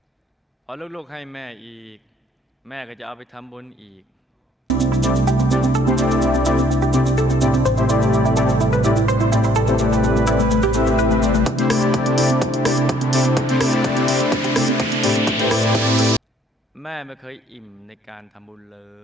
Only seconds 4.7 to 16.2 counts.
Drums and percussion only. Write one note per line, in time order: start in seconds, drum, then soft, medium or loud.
4.80 cabasa soft
4.93 cabasa soft
5.03 cabasa medium
5.16 cabasa soft
5.27 cabasa medium
5.39 cabasa soft
5.51 cabasa medium
5.63 cabasa soft
5.75 cabasa soft
5.87 cabasa soft
5.98 cabasa medium
6.11 cabasa soft
6.22 cabasa soft
6.34 cabasa soft
6.45 cabasa medium
6.58 cabasa soft
6.71 cabasa soft
6.82 cabasa soft
6.93 cabasa medium
7.06 cabasa soft
7.18 cabasa soft
7.30 cabasa soft
7.41 cabasa medium
7.54 cabasa soft
7.66 cabasa soft
7.77 cabasa soft
7.89 cabasa medium
8.02 cabasa soft
8.13 cabasa soft
8.25 cabasa soft
8.37 cabasa medium
8.49 cabasa soft
8.60 cabasa medium
8.73 cabasa soft
8.84 cabasa medium
8.96 cabasa soft
9.09 cabasa soft
9.20 cabasa soft
9.33 cabasa medium
9.44 cabasa soft
9.55 cabasa medium
9.67 cabasa soft
9.79 cabasa medium
9.93 cabasa soft
10.04 cabasa soft
10.16 cabasa soft
10.27 cabasa medium
10.40 cabasa soft
10.51 cabasa medium
10.62 cabasa soft
10.74 cabasa medium
10.87 cabasa soft
10.99 cabasa soft
11.11 cabasa soft
11.23 cabasa medium
11.35 cabasa soft
11.46 kick loud
11.46 closed hi-hat medium
11.59 closed hi-hat soft
11.70 cross-stick medium
11.70 open hi-hat loud
11.82 closed hi-hat soft
11.94 kick loud
11.94 closed hi-hat medium
12.06 closed hi-hat soft
12.18 open hi-hat medium
12.30 closed hi-hat soft
12.42 kick loud
12.42 closed hi-hat medium
12.54 closed hi-hat soft
12.65 cross-stick medium
12.65 open hi-hat loud
12.77 closed hi-hat soft
12.89 kick loud
12.89 closed hi-hat medium
13.01 closed hi-hat soft
13.13 open hi-hat medium
13.25 closed hi-hat soft
13.37 kick loud
13.37 closed hi-hat medium
13.49 closed hi-hat soft
13.61 cross-stick medium
13.61 open hi-hat loud
13.73 closed hi-hat soft
13.84 kick loud
13.84 closed hi-hat medium
13.97 closed hi-hat soft
14.08 open hi-hat medium
14.20 closed hi-hat soft
14.32 kick loud
14.32 closed hi-hat medium
14.44 closed hi-hat soft
14.56 cross-stick medium
14.56 open hi-hat loud
14.68 closed hi-hat soft
14.80 kick loud
14.80 closed hi-hat medium
14.92 closed hi-hat soft
15.04 open hi-hat medium
15.16 closed hi-hat soft
15.27 kick loud
15.27 closed hi-hat medium
15.39 closed hi-hat soft
15.51 cross-stick medium
15.51 open hi-hat loud
15.63 closed hi-hat soft
15.75 kick loud
15.75 closed hi-hat medium
15.87 closed hi-hat soft
15.99 open hi-hat loud
16.11 closed hi-hat soft